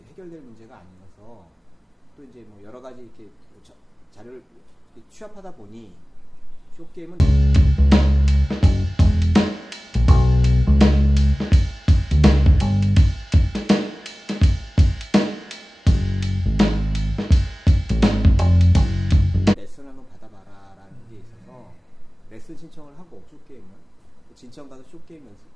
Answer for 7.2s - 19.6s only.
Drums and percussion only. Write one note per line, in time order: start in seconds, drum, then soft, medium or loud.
7.55 kick medium
7.55 ride medium
7.92 snare loud
7.92 hi-hat pedal soft
7.92 ride medium
8.28 ride medium
8.50 snare soft
8.63 kick medium
8.63 ride medium
8.99 kick loud
8.99 ride medium
9.22 ride soft
9.35 snare loud
9.35 hi-hat pedal soft
9.35 ride medium
9.72 ride medium
9.94 ride soft
10.08 kick loud
10.08 ride medium
10.44 ride medium
10.81 snare loud
10.81 hi-hat pedal soft
10.81 ride medium
11.17 ride medium
11.40 snare soft
11.52 kick medium
11.52 ride medium
11.88 kick loud
11.88 ride medium
12.11 ride soft
12.24 snare loud
12.24 hi-hat pedal soft
12.24 ride medium
12.46 kick loud
12.60 ride medium
12.82 ride soft
12.96 kick loud
12.96 ride medium
13.32 kick medium
13.32 ride medium
13.55 snare soft
13.55 ride soft
13.69 snare loud
13.69 hi-hat pedal medium
13.69 ride medium
14.06 ride medium
14.29 snare soft
14.29 ride soft
14.41 kick medium
14.41 ride medium
14.78 kick loud
14.78 ride medium
15.01 ride soft
15.14 snare loud
15.14 hi-hat pedal soft
15.14 ride medium
15.51 ride medium
15.87 kick loud
15.87 ride medium
16.23 ride medium
16.59 snare medium
16.59 hi-hat pedal soft
16.59 ride medium
16.95 ride medium
17.18 snare soft
17.31 kick medium
17.31 ride medium
17.67 kick medium
17.67 ride medium
17.89 ride soft
18.02 snare medium
18.02 hi-hat pedal medium
18.02 ride medium
18.25 kick loud
18.39 ride medium
18.61 ride soft
18.75 kick loud
18.75 ride medium
19.10 kick medium
19.10 ride medium
19.47 snare loud
19.47 hi-hat pedal soft
19.47 ride medium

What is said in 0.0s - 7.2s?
해결될 문제가 아니라서 또 이제 뭐 여러 가지 이렇게 뭐 자- 자료를 취합하다 보니 쇼게임은